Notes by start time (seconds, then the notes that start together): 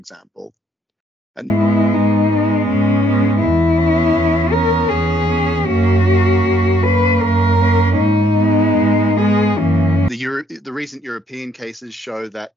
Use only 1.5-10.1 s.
Already playing: G#2 E4
1.60 G#3 B3
1.94 G#2 D#4
2.32 G#3 B3
2.68 G#2 C#4
3.06 G#3 B3
3.41 E2 E4
3.79 B3 C#4
4.16 E2
4.51 B3 C#4 A#4
4.89 E2 G#4
5.27 B3 C#4
5.66 F#2 A#3 C#4 F#4
6.05 A#3 C#4
6.46 F#2
6.83 A#3 C#4 B4
7.21 F#2 A#4
7.60 A#3 C#4
7.98 G#2 D#4
8.36 G#3 B3
8.77 G#2
9.16 G#3 B3 G#4
9.58 F#2 E3 A#3 C#4
10.02 E3 A#3